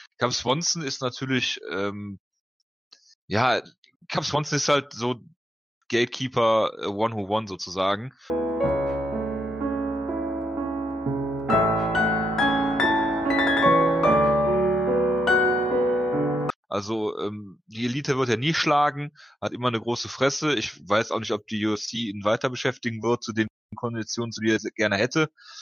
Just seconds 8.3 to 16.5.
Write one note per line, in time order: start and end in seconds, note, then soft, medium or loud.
8.30 8.59 D2 soft
8.30 8.44 G#3 soft
8.30 8.59 B3 soft
8.30 8.59 E4 soft
8.30 8.62 G#5 medium
8.60 11.49 C#2 soft
8.60 11.04 C#5 medium
9.12 9.89 A3 soft
9.61 10.37 C#4 soft
10.09 10.86 E4 soft
10.57 11.35 C#4 soft
11.06 11.53 C#3 soft
11.49 14.01 A1 medium
11.49 13.99 A2 medium
11.49 11.93 E5 medium
11.49 11.95 E6 medium
11.95 12.67 A3 soft
11.95 12.37 F#5 medium
11.95 12.39 F#6 medium
12.38 13.08 C#4 soft
12.38 12.80 G#5 medium
12.38 12.82 G#6 medium
12.80 13.49 E4 soft
12.80 13.25 A5 medium
12.80 13.28 A6 medium
13.25 13.90 C#4 soft
13.30 13.39 B6 medium
13.39 13.47 A6 medium
13.47 13.56 G#6 medium
13.57 13.65 A6 medium
13.62 14.06 E3 soft
13.62 14.02 C#5 medium
13.62 14.04 C#6 medium
14.03 16.49 D2 medium
14.03 15.26 D5 medium
14.03 15.30 D6 medium
14.46 15.14 F#3 soft
14.87 15.55 B3 soft
15.27 15.97 F#4 soft
15.27 16.47 F#5 medium
15.27 16.50 F#6 medium
15.71 16.36 B3 soft
16.13 16.50 D3 soft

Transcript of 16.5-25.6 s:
Also ähm, die Elite wird er nie schlagen, hat immer eine große Fresse. Ich weiß auch nicht, ob die UFC ihn weiter beschäftigen wird zu den Konditionen, zu denen er gerne hätte.